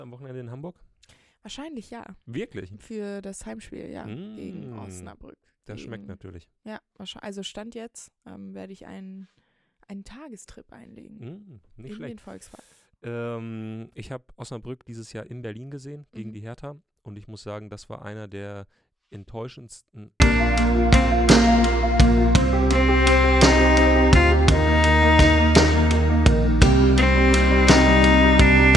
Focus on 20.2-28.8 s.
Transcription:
Already playing: D4
20.21 A#1 A#3, kick, ride
20.39 F4
20.57 A#3, ride
20.75 F4
20.93 A#3 C4, kick, ride
21.10 F4
21.28 A#3, snare, ride
21.46 F4
21.64 A#3, ride
21.82 F4
21.99 A#1 A#3, kick, ride
22.17 F4
22.35 C2 C4, kick, ride
22.53 G4
22.70 C4, ride
22.88 G4
23.06 C4, ride
23.23 G4
23.41 C4 D#4, snare, ride
23.59 G4
23.77 C4, ride
23.95 G4
24.12 D2 C4 F4, kick, ride
24.31 G4
24.48 D#2 D#3 D#4, kick, ride
24.67 A#3
24.84 D#3, ride
25.02 A#3
25.19 D#3, kick, snare, ride
25.38 A#3
25.55 D#3, snare, ride
25.73 A#3
25.91 D#3, ride
26.09 A#3
26.26 A#1 D#3, kick, ride
26.44 A#3
26.61 C2 C3 G3 A#3 D#4 G4, kick, ride
26.80 G3
26.96 C3 A#3 C4 D#4 G4, ride
27.15 G3
27.31 C3 G3 A#3 D#4 G4, ride
27.50 G3
27.67 C3 G3 A#3 D#4 G4, snare, ride
27.86 G3
28.02 C3 G3 A#3 D#4 G4, ride
28.22 G3
28.38 C2 C3 A#3 D4 G4, kick, ride
28.56 G3
28.73 A#2 D3

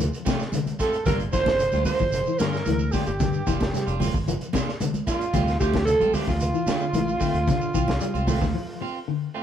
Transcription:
0.00 F3, closed hi-hat, shekere
0.14 closed hi-hat, shekere
0.25 C3 A3 C4 F4, kick, snare, closed hi-hat, high conga, shekere
0.39 snare, shekere
0.52 D3, closed hi-hat, high conga, shekere
0.66 closed hi-hat, high conga, shekere
0.79 A3 C4 F4 A4, kick, snare, closed hi-hat, high conga, shekere
0.93 closed hi-hat, shekere
1.06 G1 G3 A#3 D4 F4 A#4, kick, snare, closed hi-hat, low conga, shekere
1.19 closed hi-hat, shekere
1.33 G1 F3 A#3 D4 F4 C5, kick, snare, closed hi-hat, shekere
1.46 F3, kick, snare, closed hi-hat, high conga, shekere
1.59 closed hi-hat, shekere
1.72 D2 G3 D4 F4, closed hi-hat, high conga, shekere
1.85 A#3 D4 F4 C5, open hi-hat, high conga, low conga, shekere
1.99 G1 F3, kick, shekere
2.12 closed hi-hat, shekere
2.26 E3, shekere
2.38 G2 D3 A#3 F4 A#4, snare, closed hi-hat, high conga, shekere
2.53 snare, shekere
2.65 D2 E3, closed hi-hat, high conga, shekere
2.79 shekere
2.91 D3 A#3 D4 F4 G4, kick, snare, open hi-hat, high conga, shekere
3.06 G1 G4, closed hi-hat, shekere
3.20 G2 D3, kick, snare, closed hi-hat, low conga, shekere
3.33 shekere
3.47 F1 E3 A#3 D4 F4, kick, snare, closed hi-hat, shekere
3.60 F3, kick, snare, high conga, shekere
3.74 G3, snare, closed hi-hat, shekere
3.87 F1 D4 F4, closed hi-hat, shekere
4.00 F3 A#3 F4, open hi-hat, high conga, low conga, shekere
4.14 G1, kick, low conga, shekere
4.28 F3, closed hi-hat, shekere
4.41 closed hi-hat, shekere
4.53 C3 A#3 D4 F4, kick, snare, closed hi-hat, high conga, shekere
4.69 snare, shekere
4.80 D3, closed hi-hat, high conga, shekere
4.94 closed hi-hat, high conga, shekere
5.06 A#3 D4 F4, kick, snare, closed hi-hat, shekere
5.21 closed hi-hat, shekere
5.33 D2 G3 A3 C4 F4, kick, snare, closed hi-hat, low conga, shekere
5.47 snare, closed hi-hat, shekere
5.60 D2 F3 A3 C4 F4 G4, kick, snare, closed hi-hat, shekere
5.74 F3, kick, snare, closed hi-hat, high conga, shekere
5.85 A4, closed hi-hat, shekere
6.00 A1 G3 C4 F4, closed hi-hat, high conga, shekere
6.13 A3 C4 F4 G4, muted fingered electric bass stroke, open hi-hat, high conga, low conga, shekere
6.27 D2 F3 F4, kick, snare, low conga, shekere
6.40 closed hi-hat, shekere
6.54 E3, shekere
6.66 D3 A3 C4 F4, snare, closed hi-hat, high conga, shekere
6.80 shekere
6.93 A1 E3, closed hi-hat, high conga, shekere
7.08 shekere
7.20 D3 A3 C4, muted clean electric guitar stroke, kick, open hi-hat, shekere
7.34 D2, closed hi-hat, shekere
7.47 D3, kick, snare, closed hi-hat, low conga, shekere
7.61 shekere
7.74 C2 E3 C4 F4, kick, closed hi-hat, shekere
7.88 F3, kick, snare, high conga, shekere
8.01 G3, closed hi-hat, shekere
8.14 C2 C4 F4, closed hi-hat, high conga, shekere
8.27 F3 A3 C4 F4, open hi-hat, high conga, low conga, shekere
8.41 D2 D3, kick, snare, low conga, shekere
8.55 F3
8.81 C4 F4, muted clean electric guitar stroke
9.08 D3
9.34 A3 C4 F4

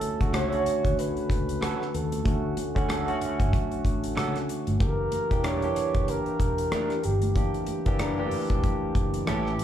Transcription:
Already playing: D3 A3 C#4 F#4 A4
0.01 closed hi-hat, muted conga
0.20 C#2 D3 A3 C#4 F#4, kick, closed hi-hat
0.33 A3 C#4 F#4 A4 C#5, cross-stick, closed hi-hat, high conga
0.51 D3 A3 C#4 F#4, closed hi-hat
0.66 muted fingered electric bass stroke, closed hi-hat
0.85 D2, kick, closed hi-hat
0.98 B4, closed hi-hat, muted conga
1.17 muted fingered electric bass stroke, closed hi-hat
1.30 C#2, kick, closed hi-hat
1.49 closed hi-hat
1.61 A3 C#4 F#4 A4, cross-stick, closed hi-hat, high conga
1.82 cross-stick
1.94 D#2 A4, closed hi-hat
2.12 closed hi-hat, high conga
2.25 D2 D3 A3 C#4 F#4, kick, closed hi-hat, muted conga
2.57 closed hi-hat, muted conga
2.75 D2 D3 A3 C#4 F#4, kick, closed hi-hat
2.89 A3 C#4 F#4 A4, cross-stick, closed hi-hat, high conga
3.06 D3 A3 C#4 F#4, closed hi-hat
3.21 muted fingered electric bass stroke, closed hi-hat
3.40 G1, kick, closed hi-hat
3.53 kick, closed hi-hat, low conga
3.71 muted fingered electric bass stroke, closed hi-hat
3.85 A1, kick, closed hi-hat
4.04 closed hi-hat
4.16 C#2 A3 C#4 F#4 A4, cross-stick, closed hi-hat, high conga
4.35 cross-stick, closed hi-hat
4.49 closed hi-hat
4.67 G1, closed hi-hat, high conga
4.79 E3 A#3 D4 G4 A#4, kick, closed hi-hat, muted conga
5.12 closed hi-hat, muted conga
5.30 E1 E3 A#3 D4 G4, kick, closed hi-hat
5.44 G3 D4 E4 A#4 C#5, cross-stick, closed hi-hat, high conga
5.62 E3 A#3 D4 G4, closed hi-hat
5.76 muted fingered electric bass stroke, cross-stick, closed hi-hat
5.94 F#1, kick, closed hi-hat
6.08 A#4, closed hi-hat, muted conga
6.26 muted fingered electric bass stroke, closed hi-hat
6.40 E1, kick, closed hi-hat
6.58 closed hi-hat
6.71 G3 D4 E4 A#4, cross-stick, closed hi-hat, high conga
6.90 cross-stick, closed hi-hat
7.03 G1 G4, closed hi-hat
7.22 closed hi-hat, high conga
7.35 F#1 E3 A#3 D4 G4, kick, closed hi-hat, muted conga
7.54 closed hi-hat
7.67 closed hi-hat, muted conga
7.86 F#1 E3 A#3 D4 G4, kick, closed hi-hat
7.99 G3 D4 E4 A#4, cross-stick, closed hi-hat, high conga
8.18 E3 A3 D4 G4
8.25 A#3
8.31 muted fingered electric bass stroke, open hi-hat
8.50 E1, kick, closed hi-hat
8.63 kick, closed hi-hat, muted conga, low conga
8.83 muted fingered electric bass stroke
8.95 F#1, kick, closed hi-hat
9.14 closed hi-hat
9.26 A1 E3 G3 A3 C#4 E4 G4 A4, cross-stick, closed hi-hat, high conga
9.47 cross-stick
9.59 closed hi-hat

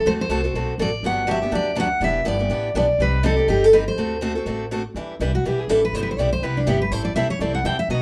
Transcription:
0.05 D2 D3 A3 C4 F#4 A4 C5
0.21 C5
0.29 C2 D3 A3 C4 F#4 A4
0.45 C4 F#4
0.54 B1 D3 A3 C4 F#4 A4
0.78 A1 D3 A3 C4 F#4 A4 D5
1.03 G1 D3 F#3 B3 D4 G4 F#5
1.27 D3 F#3 B3 D4 G4
1.31 E5
1.42 B3 D4 G4
1.52 D2 D3 F#3 B3 D4 G4 D5
1.75 D3 F#3 B3 D4 G4
1.80 F#5
2.00 E1 E3 B3 D4 G4 E5
2.24 G1 E3 B3 D4 G4 D5
2.39 B3 D4 G4
2.49 A1 E3 B3 D4 G4
2.74 B1 E3 B3 D4 G4 D5
2.98 C2 C3 G3 C4 D#4 G4 B4
3.23 C3 G3 C4 D#4 G4 A4
3.37 C4 D#4 G4
3.48 G1 C3 G3 C4 D#4 G4
3.64 A4
3.73 C3 G3 C4 D#4 G4 B4
3.88 C5
3.96 D2 D3 A3 C4 F#4 A4
4.21 D3 A3 C4 F#4 A4
4.35 C4 F#4 A4
4.46 A1 D3 A3 C4 F#4 A4
4.71 D3 A3 C4 F#4 A4
4.94 E2 E3 G3 D4 E4 B4
5.20 C2 E3 G3 D4 E4 B4
5.35 F#4
5.44 B1 E3 G3 D4 E4 G4 B4
5.60 G#4
5.68 A1 E3 G3 D4 E4 A4 B4
5.85 B4
5.93 G1 C3 G3 B3 E4 G4 C5
6.03 B4
6.11 C5
6.17 B1 C3 G3 B3 E4 G4 D5
6.33 C5
6.42 C2 C3 G3 B3 E4 G4 B4
6.57 D4
6.66 G1 C3 G3 B3 E4 G4
6.82 B4
6.91 A1 E3 G3 C4 E4 A4 C5
7.05 D5
7.15 B1 E3 G3 C4 E4 A4 E5
7.29 C#5, muted upright bass stroke
7.39 C2 E3 G3 C4 E4 A4 D5
7.55 F#5
7.64 E2 E3 G3 C4 E4 A4 G5
7.79 E5
7.89 B2 F#3 B3 D#4 F#4 D#5

